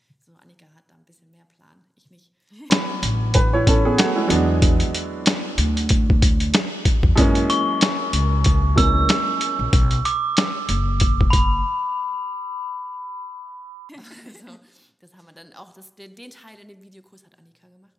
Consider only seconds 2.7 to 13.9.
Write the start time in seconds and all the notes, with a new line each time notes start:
Already playing: E3 F#3 B3 C#4 D4
2.71 snare, closed hi-hat
3.03 A1, closed hi-hat
3.34 B4, kick, closed hi-hat
3.53 E4 C#5
3.67 C#4 A4, kick, closed hi-hat
3.85 B3 G#4
3.98 A3 F#4, snare, closed hi-hat
4.16 G#3 E4
4.27 E2 F#3 G#3 B3, closed hi-hat
4.31 D4
4.62 kick, closed hi-hat
4.80 closed hi-hat
4.95 closed hi-hat
5.26 snare, closed hi-hat
5.58 D2, closed hi-hat
5.77 closed hi-hat
5.89 kick, closed hi-hat
6.10 kick
6.22 kick, closed hi-hat
6.40 closed hi-hat
6.54 snare, closed hi-hat
6.85 kick, closed hi-hat
7.03 E2, kick
7.16 F#2 E3 G#3 A#3, kick, closed hi-hat
7.20 C#4
7.35 closed hi-hat
7.50 C#6, closed hi-hat
7.81 snare, closed hi-hat
8.13 C#2, closed hi-hat
8.44 kick, closed hi-hat
8.76 F#2 E3 G#3 A#3 C#4 E6, kick, closed hi-hat
9.09 snare, closed hi-hat
9.41 closed hi-hat
9.59 A#1
9.73 B1, kick, closed hi-hat
9.91 closed hi-hat
10.05 D6, closed hi-hat
10.37 snare, closed hi-hat
10.69 F#1, closed hi-hat
11.00 kick, closed hi-hat
11.21 kick
11.30 B5, kick, closed hi-hat